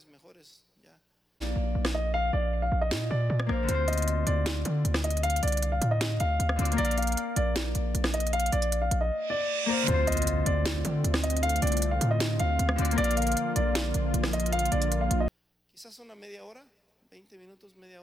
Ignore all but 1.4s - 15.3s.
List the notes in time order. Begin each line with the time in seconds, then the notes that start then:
Already playing: A#1 A#3 A#4 D5 F5
1.56 A#1
1.75 A#1
1.85 cross-stick, snare
1.95 D#5
2.14 F5
2.33 A#1 D5
2.62 F5
2.72 A#1
2.81 D#5
2.91 A#2, snare
3.10 A#2 D5
3.30 A#2
3.40 cross-stick
3.46 A#1 A#3 A#4 C5 D5, cross-stick
3.52 F5
3.63 D3 C4
3.68 D2 F4 C5, closed hi-hat
3.75 C5
3.88 D#5, closed hi-hat, open hi-hat
3.93 closed hi-hat
3.98 closed hi-hat
4.02 closed hi-hat
4.08 closed hi-hat
4.27 D2 D5, closed hi-hat
4.46 snare, closed hi-hat
4.65 D3, closed hi-hat
4.85 D2, closed hi-hat
4.94 cross-stick, snare
5.04 D#5, closed hi-hat
5.10 closed hi-hat
5.17 closed hi-hat
5.23 F5, closed hi-hat
5.30 closed hi-hat
5.36 closed hi-hat
5.43 C2 D5, closed hi-hat, open hi-hat
5.48 closed hi-hat
5.52 closed hi-hat
5.57 closed hi-hat
5.62 closed hi-hat
5.72 F5
5.81 A2, closed hi-hat
5.91 D#5
6.01 snare, closed hi-hat
6.20 D2 F5, closed hi-hat
6.40 D2, closed hi-hat
6.49 cross-stick
6.56 D2 D3 C4 F4, closed hi-hat
6.62 D5, closed hi-hat
6.72 A#3, closed hi-hat
6.77 A#1 A#4 D5, closed hi-hat
6.84 F5, closed hi-hat
6.91 closed hi-hat
6.98 F5, closed hi-hat, open hi-hat
7.02 closed hi-hat
7.07 closed hi-hat
7.12 closed hi-hat
7.17 closed hi-hat
7.36 A#1 D5, closed hi-hat
7.56 snare, closed hi-hat
7.75 A#1, closed hi-hat
7.94 A#1, closed hi-hat
8.04 cross-stick, snare
8.14 D#5, closed hi-hat
8.20 closed hi-hat
8.27 closed hi-hat
8.33 F5, closed hi-hat
8.40 closed hi-hat
8.46 closed hi-hat
8.52 A#1 D5, closed hi-hat, open hi-hat
8.62 closed hi-hat
8.72 closed hi-hat
8.82 F5
8.91 A#1, closed hi-hat
9.01 D#5
9.11 reverse cymbal
9.30 D5
9.66 A#3 A#4 C5 D5
9.72 F5
9.82 D3 C4
9.88 D2 D3 A3 C4 F4 C5, closed hi-hat, impact
9.94 C5
10.07 D#5, closed hi-hat, open hi-hat
10.12 closed hi-hat
10.17 closed hi-hat
10.22 closed hi-hat
10.27 closed hi-hat
10.46 D2 D5, closed hi-hat
10.66 snare, closed hi-hat
10.85 D3, closed hi-hat
11.04 D2, closed hi-hat
11.14 cross-stick, snare
11.23 D#5, closed hi-hat
11.30 closed hi-hat
11.37 closed hi-hat
11.43 F5, closed hi-hat
11.49 closed hi-hat
11.56 closed hi-hat
11.62 C2 D5, closed hi-hat, open hi-hat
11.67 closed hi-hat
11.72 closed hi-hat
11.77 closed hi-hat
11.82 closed hi-hat
11.91 F5
12.01 A2, closed hi-hat
12.11 D#5
12.20 snare, closed hi-hat
12.39 D2 F5, closed hi-hat
12.59 D2, closed hi-hat
12.69 cross-stick
12.76 D2 D3 C4 F4, closed hi-hat
12.82 D5, closed hi-hat
12.91 A#3, closed hi-hat
12.96 A#1 F3 A#3 A#4 D5, closed hi-hat
13.04 F5, closed hi-hat
13.11 closed hi-hat
13.17 F5, closed hi-hat, open hi-hat
13.22 closed hi-hat
13.27 closed hi-hat
13.32 closed hi-hat
13.37 closed hi-hat
13.56 A#1 D5, closed hi-hat
13.75 snare, closed hi-hat
13.94 A#1, closed hi-hat
14.14 A#1, closed hi-hat
14.24 cross-stick, snare
14.33 D#5, closed hi-hat
14.40 closed hi-hat
14.46 closed hi-hat
14.52 F5, closed hi-hat
14.59 closed hi-hat
14.65 closed hi-hat
14.72 A#1 D5, closed hi-hat, open hi-hat
14.82 closed hi-hat
14.92 closed hi-hat
15.01 F5
15.11 A#1, closed hi-hat
15.20 D#5